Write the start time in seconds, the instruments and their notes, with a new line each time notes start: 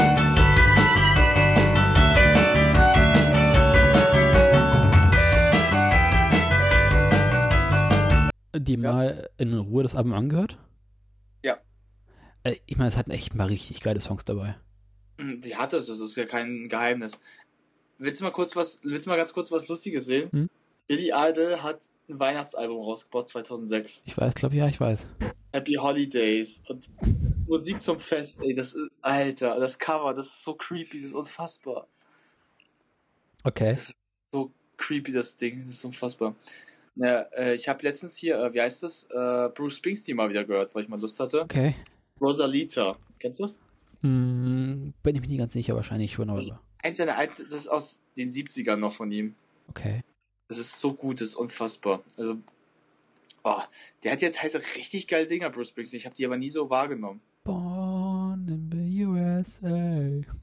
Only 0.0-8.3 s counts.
Already playing: picked electric bass D2, steel-string acoustic guitar D3 F#3 A3, clean electric guitar D4 F#4, violin F#5
0.00 steel-string acoustic guitar C#4
0.15 picked electric bass D2, steel-string acoustic guitar F#3 A3 C#4, clean electric guitar F#4 A4, violin A5, open hi-hat, ride
0.35 picked electric bass G1, steel-string acoustic guitar G2 D3 F#3 B3 D4, clean electric guitar F#4 A4, violin B5, kick, hi-hat pedal, ride
0.56 steel-string acoustic guitar F#3 B3 D4, clean electric guitar G4 B4, kick, ride
0.66 picked electric bass G1
0.75 steel-string acoustic guitar D3 F#3 B3 D4, clean electric guitar F#4 A4, snare, ride
0.95 picked electric bass G1, steel-string acoustic guitar F#3 B3 D4, clean electric guitar E4 G4, ride
1.15 steel-string acoustic guitar G2 D3 F#3 B3 D4, clean electric guitar D4 F#4, kick, ride
1.35 picked electric bass G1, steel-string acoustic guitar F#3 B3 D4, clean electric guitar D4 F#4, ride
1.55 picked electric bass G1, steel-string acoustic guitar D3 F#3 B3 D4, snare, ride
1.75 picked electric bass G1, steel-string acoustic guitar F#3 B3 D4, clean electric guitar F#4 A4, open hi-hat, ride
1.94 picked electric bass D2, steel-string acoustic guitar D3 F#3 A3 C#4, clean electric guitar F#4 A4, violin E5, kick, hi-hat pedal, ride
2.14 steel-string acoustic guitar F#3 A3 C#4, clean electric guitar G4 B4, violin D5, kick, ride
2.25 picked electric bass D2
2.35 steel-string acoustic guitar D3 F#3 A3 C#4, clean electric guitar F#4 A4, snare, ride
2.54 picked electric bass D2, steel-string acoustic guitar F#3 A3 C#4, clean electric guitar E4 G4, ride
2.74 steel-string acoustic guitar D3 F#3 A3 C#4, clean electric guitar D4 F#4, violin F#5, kick, ride
2.94 picked electric bass D2, steel-string acoustic guitar F#3 A3 C#4, clean electric guitar D4 F#4, violin E5, kick, ride
3.13 picked electric bass D2, steel-string acoustic guitar D3 F#3 A3 C#4, snare, ride
3.32 picked electric bass D2, steel-string acoustic guitar F#3 A3 C#4, clean electric guitar F#4 A4, violin D5, open hi-hat, ride
3.53 picked electric bass C#2, steel-string acoustic guitar C#3 F#3 A3 C#4, clean electric guitar F#4 A4, violin C#5, kick, hi-hat pedal, ride
3.72 steel-string acoustic guitar F#3 A3 C#4, clean electric guitar G4 B4, kick, ride
3.83 picked electric bass C#2
3.93 steel-string acoustic guitar C#3 F#3 A3 C#4, clean electric guitar F#4 A4, snare, ride
4.12 picked electric bass C#2, steel-string acoustic guitar F#3 A3 C#4, clean electric guitar E4 G4, ride
4.33 steel-string acoustic guitar C#3 F#3 A3 C#4, clean electric guitar C#4 F#4, kick, snare
4.52 picked electric bass C#2, steel-string acoustic guitar F#3 A3 C#4, clean electric guitar F#4 A4, high tom
4.72 picked electric bass C#2, steel-string acoustic guitar C#3 F#3 A3 C#4, mid tom
4.83 mid tom
4.92 picked electric bass C#2, steel-string acoustic guitar F#3 A3 C#4, clean electric guitar F#4 A4, floor tom
5.03 floor tom
5.12 picked electric bass E2, clean electric guitar G4 B4, violin D5, kick, crash
5.32 picked electric bass E2, clean electric guitar D4 F#4, kick, closed hi-hat
5.51 picked electric bass E2, clean electric guitar E4 G4, violin E5, snare, closed hi-hat
5.71 picked electric bass G2, clean electric guitar D4 F#4, violin F#5, closed hi-hat
5.91 picked electric bass E2, clean electric guitar B3 E4, violin G5, kick, closed hi-hat
6.12 picked electric bass E2, clean electric guitar E4 G4, kick, closed hi-hat
6.30 picked electric bass E2, clean electric guitar E4 A4, violin E5, snare, closed hi-hat
6.50 picked electric bass F#1, clean electric guitar G4 B4, closed hi-hat
6.61 violin D5
6.71 picked electric bass G1, clean electric guitar G4 B4, kick, closed hi-hat
6.91 picked electric bass G1, clean electric guitar D4 F#4, violin B4, kick, closed hi-hat
7.11 picked electric bass G1, clean electric guitar D4 G4, snare, closed hi-hat
7.31 picked electric bass B1, clean electric guitar D4 F#4, closed hi-hat
7.51 picked electric bass G1, clean electric guitar B3 E4, kick, closed hi-hat
7.70 picked electric bass G1, clean electric guitar D4 F#4, closed hi-hat
7.90 picked electric bass G1, clean electric guitar D4 G4, snare, closed hi-hat
8.10 picked electric bass D2, clean electric guitar F#4 A4, kick, closed hi-hat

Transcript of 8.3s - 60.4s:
dir Ja. mal in Ruhe das Album angehört? Ja. Äh, Ich meine, es hatten echt mal richtig geile Songs dabei. Sie hat es. Das ist ja kein Geheimnis. Willst du mal kurz was, willst du mal ganz kurz was Lustiges sehen? Hm? Billy Idol hat ein Weihnachtsalbum rausgebracht 2006. Ich weiß, glaube ja, ich weiß. Happy Holidays und Musik zum Fest, ey, das ist, Alter, das Cover, das ist so creepy, das ist unfassbar. Okay. So creepy, das Ding, das ist unfassbar. Ja, äh, ich habe letztens hier, äh, wie heißt das, äh, Bruce Springsteen mal wieder gehört, weil ich mal Lust hatte. Okay. Rosalita, kennst du das? Hm, bin ich mir nicht ganz sicher, wahrscheinlich schon, aber Eins seiner alten, das ist aus den 70ern noch von ihm. okay. Das ist so gut, das ist unfassbar. Also, oh, der hat ja teilweise richtig geile Dinger, Bruce Springsteen. Ich habe die aber nie so wahrgenommen. Born in the USA.